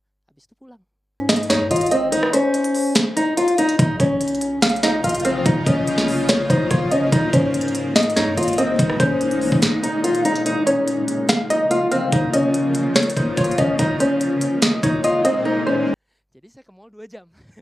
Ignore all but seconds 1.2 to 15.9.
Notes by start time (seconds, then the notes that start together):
Already playing: G#2
1.29 D#5, snare, closed hi-hat
1.36 closed hi-hat
1.43 closed hi-hat
1.50 C2 D#4 C#5, snare, closed hi-hat
1.60 G#2
1.71 G#1 F4 D#5, closed hi-hat
1.76 closed hi-hat
1.81 closed hi-hat
1.86 closed hi-hat
1.91 C4 D#5, closed hi-hat
2.12 D#4, closed hi-hat
2.23 cross-stick
2.33 C#4 C5, closed hi-hat
2.54 closed hi-hat
2.64 closed hi-hat
2.75 open hi-hat
2.95 snare, closed hi-hat
3.17 D#4, closed hi-hat
3.37 F4, closed hi-hat
3.48 closed hi-hat
3.58 D#4, closed hi-hat
3.69 closed hi-hat
3.79 A#1 C#3 F3 A#3 D#4 F4, kick, closed hi-hat
3.99 A#1 C#4 C#5, kick, closed hi-hat
4.21 closed hi-hat
4.28 closed hi-hat
4.35 closed hi-hat
4.41 closed hi-hat
4.62 F5, snare, closed hi-hat
4.69 closed hi-hat
4.76 closed hi-hat
4.83 D#4 D#5, snare, closed hi-hat
5.04 A#1 F4 F5, closed hi-hat
5.09 closed hi-hat
5.15 closed hi-hat
5.20 closed hi-hat
5.25 C4 F5, closed hi-hat
5.46 A#1 D#4, kick, closed hi-hat
5.66 A#1 C#4 D#5, kick, closed hi-hat
5.87 closed hi-hat
5.98 snare
6.08 open hi-hat
6.29 C#5, snare, closed hi-hat
6.50 A#1 D#4 C5, kick, closed hi-hat
6.70 A#1 F4 C#5, kick, closed hi-hat
6.91 C#4 D#5, closed hi-hat
7.12 G#1 A#2 G#3 D#4, kick, closed hi-hat
7.33 G#2 C#4 C5, kick, closed hi-hat
7.54 closed hi-hat
7.61 closed hi-hat
7.68 closed hi-hat
7.75 closed hi-hat
7.96 D#5, snare, closed hi-hat
8.03 closed hi-hat
8.10 closed hi-hat
8.16 C2 D#4 C#5, snare, closed hi-hat
8.27 G#2
8.37 G#1 F4 D#5, closed hi-hat
8.43 closed hi-hat
8.48 closed hi-hat
8.53 closed hi-hat
8.58 C4 D#5, closed hi-hat
8.79 G#1 D#4, kick, closed hi-hat
8.90 cross-stick
9.00 G#1 C#4 C5, kick, closed hi-hat
9.21 closed hi-hat
9.31 closed hi-hat
9.41 A#1, open hi-hat
9.52 G#1, kick
9.62 snare, closed hi-hat
9.83 D#4, closed hi-hat
10.04 F4, closed hi-hat
10.15 closed hi-hat
10.25 D#4, closed hi-hat
10.35 closed hi-hat
10.46 C#3 F3 A#3 D#4 F4, closed hi-hat
10.66 C#4 C#5, closed hi-hat
10.88 closed hi-hat
11.08 closed hi-hat
11.29 F5, snare, closed hi-hat
11.50 D#4 D#5, closed hi-hat
11.71 F4 F5, closed hi-hat
11.92 C4 F5, closed hi-hat
12.12 D#4, kick, closed hi-hat
12.33 C#4 D#5, closed hi-hat
12.54 closed hi-hat
12.75 closed hi-hat
12.96 C#5, snare, closed hi-hat
13.03 closed hi-hat
13.10 closed hi-hat
13.17 D#4 C5, kick, closed hi-hat
13.37 F4 C#5, kick, closed hi-hat
13.44 closed hi-hat
13.51 closed hi-hat
13.58 C#4 D#5, kick, closed hi-hat
13.79 A#2 G#3 A#3 D#4, kick, closed hi-hat
14.00 C#4 C5, closed hi-hat
14.21 closed hi-hat
14.41 closed hi-hat
14.62 D#5, snare, closed hi-hat
14.83 D#4 C#5, kick, closed hi-hat
15.04 F4 D#5, closed hi-hat
15.24 C4 D#5, closed hi-hat
15.45 D#4
15.67 C#4 C5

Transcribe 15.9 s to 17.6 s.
Jadi saya ke mall 2 jam.